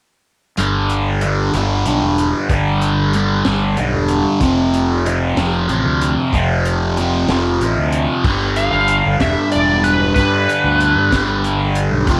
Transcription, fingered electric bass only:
0, 0, Header, 1, 2, 480
1, 0, Start_track
1, 0, Tempo, 638978
1, 435, Time_signature, 6, 3, 24, 8
1, 9157, End_track
2, 0, Start_track
2, 0, Title_t, "Fingered electric bass"
2, 0, Program_c, 0, 33
2, 435, Note_on_c, 0, 31, 71
2, 1125, Note_off_c, 0, 31, 0
2, 1159, Note_on_c, 0, 31, 87
2, 1380, Note_off_c, 0, 31, 0
2, 1395, Note_on_c, 0, 35, 68
2, 1506, Note_off_c, 0, 35, 0
2, 1515, Note_on_c, 0, 28, 73
2, 1737, Note_off_c, 0, 28, 0
2, 1872, Note_on_c, 0, 31, 79
2, 2564, Note_off_c, 0, 31, 0
2, 2600, Note_on_c, 0, 31, 90
2, 2820, Note_off_c, 0, 31, 0
2, 2838, Note_on_c, 0, 35, 79
2, 2948, Note_off_c, 0, 35, 0
2, 2960, Note_on_c, 0, 28, 74
2, 3180, Note_off_c, 0, 28, 0
2, 3314, Note_on_c, 0, 29, 75
2, 4005, Note_off_c, 0, 29, 0
2, 4032, Note_on_c, 0, 29, 83
2, 4256, Note_off_c, 0, 29, 0
2, 4277, Note_on_c, 0, 33, 78
2, 4387, Note_off_c, 0, 33, 0
2, 4394, Note_on_c, 0, 38, 74
2, 4617, Note_off_c, 0, 38, 0
2, 4756, Note_on_c, 0, 29, 73
2, 5446, Note_off_c, 0, 29, 0
2, 5474, Note_on_c, 0, 29, 100
2, 5697, Note_off_c, 0, 29, 0
2, 5715, Note_on_c, 0, 33, 78
2, 5826, Note_off_c, 0, 33, 0
2, 5836, Note_on_c, 0, 38, 78
2, 6057, Note_off_c, 0, 38, 0
2, 6189, Note_on_c, 0, 31, 93
2, 6525, Note_off_c, 0, 31, 0
2, 6555, Note_on_c, 0, 31, 81
2, 6776, Note_off_c, 0, 31, 0
2, 6805, Note_on_c, 0, 31, 74
2, 6908, Note_off_c, 0, 31, 0
2, 6912, Note_on_c, 0, 28, 85
2, 7024, Note_off_c, 0, 28, 0
2, 7172, Note_on_c, 0, 28, 77
2, 7612, Note_off_c, 0, 28, 0
2, 7633, Note_on_c, 0, 43, 87
2, 7855, Note_off_c, 0, 43, 0
2, 7994, Note_on_c, 0, 38, 83
2, 8215, Note_off_c, 0, 38, 0
2, 8230, Note_on_c, 0, 43, 74
2, 8342, Note_off_c, 0, 43, 0
2, 8356, Note_on_c, 0, 31, 106
2, 8923, Note_off_c, 0, 31, 0
2, 8949, Note_on_c, 0, 35, 87
2, 9061, Note_off_c, 0, 35, 0
2, 9069, Note_on_c, 0, 29, 98
2, 9157, Note_off_c, 0, 29, 0
2, 9157, End_track
0, 0, End_of_file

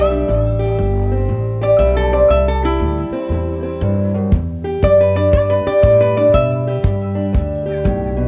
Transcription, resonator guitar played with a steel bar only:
0, 0, Header, 1, 2, 480
1, 0, Start_track
1, 0, Key_signature, 1, "minor"
1, 0, Tempo, 504626
1, 270, Time_signature, 4, 2, 24, 8
1, 7875, End_track
2, 0, Start_track
2, 0, Title_t, "Resonator guitar played with a steel bar"
2, 0, Program_c, 0, 25
2, 0, Note_on_c, 0, 76, 93
2, 883, Note_off_c, 0, 76, 0
2, 1548, Note_on_c, 0, 74, 105
2, 1700, Note_on_c, 0, 76, 89
2, 1704, Note_off_c, 0, 74, 0
2, 1860, Note_off_c, 0, 76, 0
2, 1869, Note_on_c, 0, 69, 95
2, 2024, Note_off_c, 0, 69, 0
2, 2026, Note_on_c, 0, 74, 87
2, 2183, Note_off_c, 0, 74, 0
2, 2191, Note_on_c, 0, 76, 102
2, 2345, Note_off_c, 0, 76, 0
2, 2359, Note_on_c, 0, 69, 90
2, 2510, Note_off_c, 0, 69, 0
2, 2519, Note_on_c, 0, 64, 96
2, 3916, Note_off_c, 0, 64, 0
2, 4602, Note_on_c, 0, 74, 104
2, 4751, Note_off_c, 0, 74, 0
2, 4762, Note_on_c, 0, 71, 88
2, 4910, Note_on_c, 0, 74, 100
2, 4911, Note_off_c, 0, 71, 0
2, 5059, Note_off_c, 0, 74, 0
2, 5071, Note_on_c, 0, 74, 104
2, 5225, Note_off_c, 0, 74, 0
2, 5230, Note_on_c, 0, 71, 99
2, 5385, Note_off_c, 0, 71, 0
2, 5390, Note_on_c, 0, 74, 84
2, 5528, Note_off_c, 0, 74, 0
2, 5539, Note_on_c, 0, 74, 91
2, 5699, Note_off_c, 0, 74, 0
2, 5713, Note_on_c, 0, 71, 100
2, 5866, Note_off_c, 0, 71, 0
2, 5870, Note_on_c, 0, 74, 93
2, 6025, Note_off_c, 0, 74, 0
2, 6030, Note_on_c, 0, 76, 98
2, 7431, Note_off_c, 0, 76, 0
2, 7875, End_track
0, 0, End_of_file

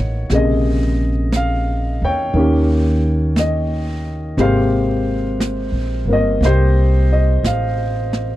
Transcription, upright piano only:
0, 0, Header, 1, 2, 480
1, 0, Start_track
1, 0, Key_signature, -4, "major"
1, 0, Tempo, 1020408
1, 145, Time_signature, 4, 2, 24, 8
1, 3936, End_track
2, 0, Start_track
2, 0, Title_t, "Upright piano"
2, 0, Program_c, 0, 0
2, 0, Control_c, 0, 64, 127
2, 0, Note_on_c, 0, 51, 46
2, 0, Note_on_c, 0, 58, 45
2, 0, Note_on_c, 0, 59, 44
2, 0, Note_on_c, 0, 66, 53
2, 0, Note_on_c, 0, 73, 67
2, 142, Note_off_c, 0, 51, 0
2, 143, Note_off_c, 0, 58, 0
2, 147, Note_on_c, 0, 49, 39
2, 150, Note_off_c, 0, 59, 0
2, 150, Control_c, 0, 64, 0
2, 150, Note_on_c, 0, 58, 39
2, 152, Note_on_c, 0, 48, 38
2, 153, Note_on_c, 0, 68, 46
2, 154, Note_off_c, 0, 66, 0
2, 162, Note_off_c, 0, 73, 0
2, 162, Note_on_c, 0, 75, 72
2, 228, Control_c, 0, 64, 127
2, 615, Note_off_c, 0, 75, 0
2, 640, Note_on_c, 0, 77, 74
2, 962, Note_on_c, 0, 79, 80
2, 963, Note_on_c, 0, 73, 57
2, 968, Note_off_c, 0, 77, 0
2, 1098, Note_off_c, 0, 58, 0
2, 1098, Note_on_c, 0, 51, 53
2, 1105, Note_off_c, 0, 49, 0
2, 1105, Note_on_c, 0, 58, 50
2, 1107, Note_off_c, 0, 48, 0
2, 1108, Note_off_c, 0, 68, 0
2, 1110, Control_c, 0, 64, 0
2, 1113, Note_on_c, 0, 61, 49
2, 1121, Note_on_c, 0, 67, 54
2, 1188, Control_c, 0, 64, 127
2, 1595, Note_on_c, 0, 75, 64
2, 1605, Note_off_c, 0, 79, 0
2, 1893, Note_off_c, 0, 73, 0
2, 2056, Note_off_c, 0, 51, 0
2, 2058, Note_off_c, 0, 58, 0
2, 2058, Note_off_c, 0, 67, 0
2, 2060, Note_on_c, 0, 48, 48
2, 2062, Note_on_c, 0, 56, 45
2, 2064, Note_off_c, 0, 61, 0
2, 2065, Note_on_c, 0, 58, 43
2, 2065, Note_on_c, 0, 67, 58
2, 2066, Control_c, 0, 64, 0
2, 2071, Note_on_c, 0, 72, 58
2, 2071, Note_on_c, 0, 77, 74
2, 2080, Note_off_c, 0, 75, 0
2, 2136, Control_c, 0, 64, 127
2, 2852, Note_off_c, 0, 58, 0
2, 2859, Note_on_c, 0, 58, 37
2, 2866, Note_on_c, 0, 60, 35
2, 2872, Note_on_c, 0, 70, 47
2, 2882, Note_on_c, 0, 75, 74
2, 2894, Note_off_c, 0, 77, 0
2, 3004, Note_off_c, 0, 72, 0
2, 3030, Note_off_c, 0, 75, 0
2, 3031, Note_off_c, 0, 67, 0
2, 3034, Note_on_c, 0, 72, 73
2, 3038, Note_on_c, 0, 67, 57
2, 3351, Note_on_c, 0, 75, 66
2, 3362, Note_off_c, 0, 72, 0
2, 3491, Note_off_c, 0, 75, 0
2, 3510, Note_on_c, 0, 77, 65
2, 3936, Note_off_c, 0, 48, 0
2, 3936, Note_off_c, 0, 56, 0
2, 3936, Note_off_c, 0, 58, 0
2, 3936, Note_off_c, 0, 60, 0
2, 3936, Note_off_c, 0, 67, 0
2, 3936, Note_off_c, 0, 70, 0
2, 3936, Note_off_c, 0, 77, 0
2, 3936, End_track
0, 0, End_of_file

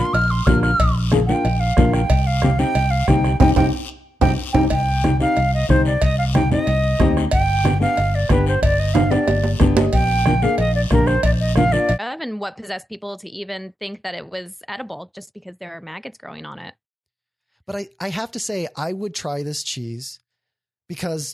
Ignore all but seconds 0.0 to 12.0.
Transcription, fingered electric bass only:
0, 0, Header, 1, 2, 480
1, 0, Start_track
1, 0, Key_signature, -3, "minor"
1, 0, Tempo, 326442
1, 1170, Time_signature, 4, 2, 24, 8
1, 17624, End_track
2, 0, Start_track
2, 0, Title_t, "Fingered electric bass"
2, 0, Program_c, 0, 33
2, 201, Note_on_c, 0, 34, 101
2, 589, Note_off_c, 0, 34, 0
2, 689, Note_on_c, 0, 34, 98
2, 1073, Note_off_c, 0, 34, 0
2, 1164, Note_on_c, 0, 34, 96
2, 1934, Note_off_c, 0, 34, 0
2, 2125, Note_on_c, 0, 34, 98
2, 2511, Note_off_c, 0, 34, 0
2, 2610, Note_on_c, 0, 34, 92
2, 2994, Note_off_c, 0, 34, 0
2, 3090, Note_on_c, 0, 36, 89
2, 3858, Note_off_c, 0, 36, 0
2, 4046, Note_on_c, 0, 36, 104
2, 4431, Note_off_c, 0, 36, 0
2, 4529, Note_on_c, 0, 36, 100
2, 4913, Note_off_c, 0, 36, 0
2, 5007, Note_on_c, 0, 36, 98
2, 5187, Note_off_c, 0, 36, 0
2, 5241, Note_on_c, 0, 36, 100
2, 5424, Note_off_c, 0, 36, 0
2, 6203, Note_on_c, 0, 36, 97
2, 6385, Note_off_c, 0, 36, 0
2, 6679, Note_on_c, 0, 36, 90
2, 6863, Note_off_c, 0, 36, 0
2, 6926, Note_on_c, 0, 36, 97
2, 7695, Note_off_c, 0, 36, 0
2, 7896, Note_on_c, 0, 36, 91
2, 8278, Note_off_c, 0, 36, 0
2, 8376, Note_on_c, 0, 36, 84
2, 8758, Note_off_c, 0, 36, 0
2, 8853, Note_on_c, 0, 36, 86
2, 9620, Note_off_c, 0, 36, 0
2, 9812, Note_on_c, 0, 36, 108
2, 10195, Note_off_c, 0, 36, 0
2, 10288, Note_on_c, 0, 38, 83
2, 10673, Note_off_c, 0, 38, 0
2, 10776, Note_on_c, 0, 31, 87
2, 11541, Note_off_c, 0, 31, 0
2, 11734, Note_on_c, 0, 31, 100
2, 12116, Note_off_c, 0, 31, 0
2, 12205, Note_on_c, 0, 31, 81
2, 12590, Note_off_c, 0, 31, 0
2, 12679, Note_on_c, 0, 31, 93
2, 13451, Note_off_c, 0, 31, 0
2, 13639, Note_on_c, 0, 31, 96
2, 14027, Note_off_c, 0, 31, 0
2, 14121, Note_on_c, 0, 31, 84
2, 14508, Note_off_c, 0, 31, 0
2, 14606, Note_on_c, 0, 34, 91
2, 15375, Note_off_c, 0, 34, 0
2, 15561, Note_on_c, 0, 34, 107
2, 15948, Note_off_c, 0, 34, 0
2, 16037, Note_on_c, 0, 34, 90
2, 16425, Note_off_c, 0, 34, 0
2, 16518, Note_on_c, 0, 34, 90
2, 17289, Note_off_c, 0, 34, 0
2, 17488, Note_on_c, 0, 34, 99
2, 17624, Note_off_c, 0, 34, 0
2, 17624, End_track
0, 0, End_of_file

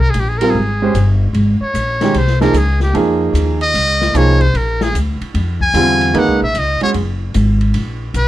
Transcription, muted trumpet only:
0, 0, Header, 1, 2, 480
1, 0, Start_track
1, 0, Tempo, 400267
1, 1620, Time_signature, 4, 2, 24, 8
1, 9922, End_track
2, 0, Start_track
2, 0, Title_t, "Muted trumpet"
2, 0, Program_c, 0, 59
2, 0, Note_on_c, 0, 70, 91
2, 123, Note_on_c, 0, 68, 68
2, 141, Note_off_c, 0, 70, 0
2, 238, Note_on_c, 0, 67, 75
2, 256, Note_off_c, 0, 68, 0
2, 345, Note_on_c, 0, 68, 68
2, 363, Note_off_c, 0, 67, 0
2, 453, Note_on_c, 0, 70, 89
2, 471, Note_off_c, 0, 68, 0
2, 601, Note_on_c, 0, 68, 69
2, 619, Note_off_c, 0, 70, 0
2, 1310, Note_off_c, 0, 68, 0
2, 1947, Note_on_c, 0, 73, 79
2, 2614, Note_on_c, 0, 72, 75
2, 2632, Note_off_c, 0, 73, 0
2, 2892, Note_off_c, 0, 72, 0
2, 2899, Note_on_c, 0, 70, 77
2, 3084, Note_on_c, 0, 68, 79
2, 3102, Note_off_c, 0, 70, 0
2, 3385, Note_off_c, 0, 68, 0
2, 3392, Note_on_c, 0, 67, 69
2, 3537, Note_off_c, 0, 67, 0
2, 4345, Note_on_c, 0, 75, 112
2, 5002, Note_on_c, 0, 73, 94
2, 5020, Note_off_c, 0, 75, 0
2, 5291, Note_on_c, 0, 72, 81
2, 5309, Note_off_c, 0, 73, 0
2, 5475, Note_on_c, 0, 70, 73
2, 5493, Note_off_c, 0, 72, 0
2, 5786, Note_on_c, 0, 68, 81
2, 5804, Note_off_c, 0, 70, 0
2, 5943, Note_off_c, 0, 68, 0
2, 6742, Note_on_c, 0, 80, 113
2, 7416, Note_on_c, 0, 78, 85
2, 7434, Note_off_c, 0, 80, 0
2, 7707, Note_off_c, 0, 78, 0
2, 7714, Note_on_c, 0, 76, 80
2, 7896, Note_on_c, 0, 75, 86
2, 7914, Note_off_c, 0, 76, 0
2, 8183, Note_off_c, 0, 75, 0
2, 8190, Note_on_c, 0, 73, 88
2, 8283, Note_off_c, 0, 73, 0
2, 9799, Note_on_c, 0, 71, 83
2, 9922, Note_off_c, 0, 71, 0
2, 9922, End_track
0, 0, End_of_file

